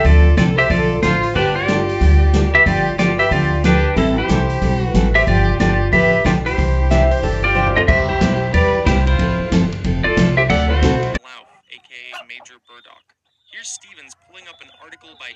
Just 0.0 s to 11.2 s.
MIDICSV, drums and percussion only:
0, 0, Header, 1, 2, 480
1, 0, Start_track
1, 0, Key_signature, 0, "major"
1, 0, Tempo, 326442
1, 68, Time_signature, 4, 2, 24, 8
1, 16438, End_track
2, 0, Start_track
2, 0, Title_t, "Drums"
2, 65, Note_on_c, 9, 46, 44
2, 67, Note_on_c, 9, 36, 31
2, 212, Note_off_c, 9, 46, 0
2, 214, Note_off_c, 9, 36, 0
2, 548, Note_on_c, 9, 38, 71
2, 548, Note_on_c, 9, 42, 52
2, 695, Note_off_c, 9, 38, 0
2, 695, Note_off_c, 9, 42, 0
2, 853, Note_on_c, 9, 46, 39
2, 1000, Note_off_c, 9, 46, 0
2, 1028, Note_on_c, 9, 36, 33
2, 1028, Note_on_c, 9, 46, 44
2, 1175, Note_off_c, 9, 36, 0
2, 1175, Note_off_c, 9, 46, 0
2, 1508, Note_on_c, 9, 38, 67
2, 1508, Note_on_c, 9, 42, 53
2, 1655, Note_off_c, 9, 38, 0
2, 1655, Note_off_c, 9, 42, 0
2, 1810, Note_on_c, 9, 46, 40
2, 1957, Note_off_c, 9, 46, 0
2, 1992, Note_on_c, 9, 36, 31
2, 1993, Note_on_c, 9, 46, 43
2, 2139, Note_off_c, 9, 36, 0
2, 2140, Note_off_c, 9, 46, 0
2, 2473, Note_on_c, 9, 38, 66
2, 2473, Note_on_c, 9, 42, 50
2, 2620, Note_off_c, 9, 38, 0
2, 2620, Note_off_c, 9, 42, 0
2, 2777, Note_on_c, 9, 46, 35
2, 2924, Note_off_c, 9, 46, 0
2, 2955, Note_on_c, 9, 36, 34
2, 2956, Note_on_c, 9, 46, 48
2, 3102, Note_off_c, 9, 36, 0
2, 3103, Note_off_c, 9, 46, 0
2, 3435, Note_on_c, 9, 38, 72
2, 3435, Note_on_c, 9, 42, 55
2, 3582, Note_off_c, 9, 38, 0
2, 3582, Note_off_c, 9, 42, 0
2, 3914, Note_on_c, 9, 36, 36
2, 3916, Note_on_c, 9, 46, 49
2, 4061, Note_off_c, 9, 36, 0
2, 4063, Note_off_c, 9, 46, 0
2, 4395, Note_on_c, 9, 38, 66
2, 4395, Note_on_c, 9, 42, 53
2, 4542, Note_off_c, 9, 38, 0
2, 4542, Note_off_c, 9, 42, 0
2, 4687, Note_on_c, 9, 46, 39
2, 4834, Note_off_c, 9, 46, 0
2, 4865, Note_on_c, 9, 46, 45
2, 4869, Note_on_c, 9, 36, 33
2, 5012, Note_off_c, 9, 46, 0
2, 5016, Note_off_c, 9, 36, 0
2, 5350, Note_on_c, 9, 38, 66
2, 5350, Note_on_c, 9, 42, 55
2, 5497, Note_off_c, 9, 38, 0
2, 5497, Note_off_c, 9, 42, 0
2, 5831, Note_on_c, 9, 36, 32
2, 5832, Note_on_c, 9, 46, 45
2, 5978, Note_off_c, 9, 36, 0
2, 5979, Note_off_c, 9, 46, 0
2, 6312, Note_on_c, 9, 38, 66
2, 6312, Note_on_c, 9, 42, 52
2, 6459, Note_off_c, 9, 38, 0
2, 6459, Note_off_c, 9, 42, 0
2, 6611, Note_on_c, 9, 46, 39
2, 6758, Note_off_c, 9, 46, 0
2, 6790, Note_on_c, 9, 36, 33
2, 6790, Note_on_c, 9, 46, 46
2, 6937, Note_off_c, 9, 36, 0
2, 6937, Note_off_c, 9, 46, 0
2, 7269, Note_on_c, 9, 38, 63
2, 7269, Note_on_c, 9, 42, 53
2, 7416, Note_off_c, 9, 38, 0
2, 7416, Note_off_c, 9, 42, 0
2, 7569, Note_on_c, 9, 46, 41
2, 7716, Note_off_c, 9, 46, 0
2, 7748, Note_on_c, 9, 46, 43
2, 7750, Note_on_c, 9, 36, 33
2, 7895, Note_off_c, 9, 46, 0
2, 7897, Note_off_c, 9, 36, 0
2, 8233, Note_on_c, 9, 38, 68
2, 8233, Note_on_c, 9, 42, 57
2, 8380, Note_off_c, 9, 38, 0
2, 8380, Note_off_c, 9, 42, 0
2, 8713, Note_on_c, 9, 36, 36
2, 8714, Note_on_c, 9, 46, 47
2, 8860, Note_off_c, 9, 36, 0
2, 8861, Note_off_c, 9, 46, 0
2, 9195, Note_on_c, 9, 38, 69
2, 9195, Note_on_c, 9, 42, 53
2, 9342, Note_off_c, 9, 38, 0
2, 9342, Note_off_c, 9, 42, 0
2, 9498, Note_on_c, 9, 46, 41
2, 9645, Note_off_c, 9, 46, 0
2, 9677, Note_on_c, 9, 36, 33
2, 9683, Note_on_c, 9, 46, 48
2, 9824, Note_off_c, 9, 36, 0
2, 9830, Note_off_c, 9, 46, 0
2, 10161, Note_on_c, 9, 38, 68
2, 10161, Note_on_c, 9, 42, 56
2, 10308, Note_off_c, 9, 38, 0
2, 10308, Note_off_c, 9, 42, 0
2, 10457, Note_on_c, 9, 46, 38
2, 10604, Note_off_c, 9, 46, 0
2, 10633, Note_on_c, 9, 46, 46
2, 10635, Note_on_c, 9, 36, 35
2, 10780, Note_off_c, 9, 46, 0
2, 10782, Note_off_c, 9, 36, 0
2, 11271, Note_on_c, 9, 43, 55
2, 11418, Note_off_c, 9, 43, 0
2, 11432, Note_on_c, 9, 43, 83
2, 11579, Note_off_c, 9, 43, 0
2, 11593, Note_on_c, 9, 36, 76
2, 11595, Note_on_c, 9, 49, 76
2, 11740, Note_off_c, 9, 36, 0
2, 11742, Note_off_c, 9, 49, 0
2, 12072, Note_on_c, 9, 36, 25
2, 12072, Note_on_c, 9, 38, 69
2, 12072, Note_on_c, 9, 44, 55
2, 12072, Note_on_c, 9, 51, 73
2, 12219, Note_off_c, 9, 36, 0
2, 12219, Note_off_c, 9, 38, 0
2, 12219, Note_off_c, 9, 44, 0
2, 12219, Note_off_c, 9, 51, 0
2, 12552, Note_on_c, 9, 36, 22
2, 12554, Note_on_c, 9, 51, 61
2, 12699, Note_off_c, 9, 36, 0
2, 12701, Note_off_c, 9, 51, 0
2, 13031, Note_on_c, 9, 36, 26
2, 13035, Note_on_c, 9, 38, 69
2, 13035, Note_on_c, 9, 44, 56
2, 13035, Note_on_c, 9, 51, 71
2, 13178, Note_off_c, 9, 36, 0
2, 13182, Note_off_c, 9, 38, 0
2, 13182, Note_off_c, 9, 44, 0
2, 13182, Note_off_c, 9, 51, 0
2, 13338, Note_on_c, 9, 51, 51
2, 13485, Note_off_c, 9, 51, 0
2, 13513, Note_on_c, 9, 36, 21
2, 13516, Note_on_c, 9, 51, 61
2, 13660, Note_off_c, 9, 36, 0
2, 13663, Note_off_c, 9, 51, 0
2, 13993, Note_on_c, 9, 36, 21
2, 13996, Note_on_c, 9, 38, 71
2, 13996, Note_on_c, 9, 44, 50
2, 13996, Note_on_c, 9, 51, 69
2, 14140, Note_off_c, 9, 36, 0
2, 14143, Note_off_c, 9, 38, 0
2, 14143, Note_off_c, 9, 44, 0
2, 14143, Note_off_c, 9, 51, 0
2, 14297, Note_on_c, 9, 51, 48
2, 14444, Note_off_c, 9, 51, 0
2, 14473, Note_on_c, 9, 36, 21
2, 14474, Note_on_c, 9, 51, 60
2, 14620, Note_off_c, 9, 36, 0
2, 14621, Note_off_c, 9, 51, 0
2, 14953, Note_on_c, 9, 36, 25
2, 14957, Note_on_c, 9, 38, 75
2, 14957, Note_on_c, 9, 44, 66
2, 14957, Note_on_c, 9, 51, 76
2, 15100, Note_off_c, 9, 36, 0
2, 15104, Note_off_c, 9, 38, 0
2, 15104, Note_off_c, 9, 44, 0
2, 15104, Note_off_c, 9, 51, 0
2, 15434, Note_on_c, 9, 36, 24
2, 15437, Note_on_c, 9, 51, 63
2, 15581, Note_off_c, 9, 36, 0
2, 15584, Note_off_c, 9, 51, 0
2, 15912, Note_on_c, 9, 36, 24
2, 15916, Note_on_c, 9, 38, 71
2, 15916, Note_on_c, 9, 44, 62
2, 15916, Note_on_c, 9, 51, 70
2, 16059, Note_off_c, 9, 36, 0
2, 16063, Note_off_c, 9, 38, 0
2, 16063, Note_off_c, 9, 44, 0
2, 16063, Note_off_c, 9, 51, 0
2, 16214, Note_on_c, 9, 51, 47
2, 16361, Note_off_c, 9, 51, 0
2, 16391, Note_on_c, 9, 36, 26
2, 16393, Note_on_c, 9, 51, 64
2, 16438, Note_off_c, 9, 36, 0
2, 16438, Note_off_c, 9, 51, 0
2, 16438, End_track
0, 0, End_of_file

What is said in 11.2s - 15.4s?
Lauf, aka Major Burdock. Here's Stevens pulling up an article by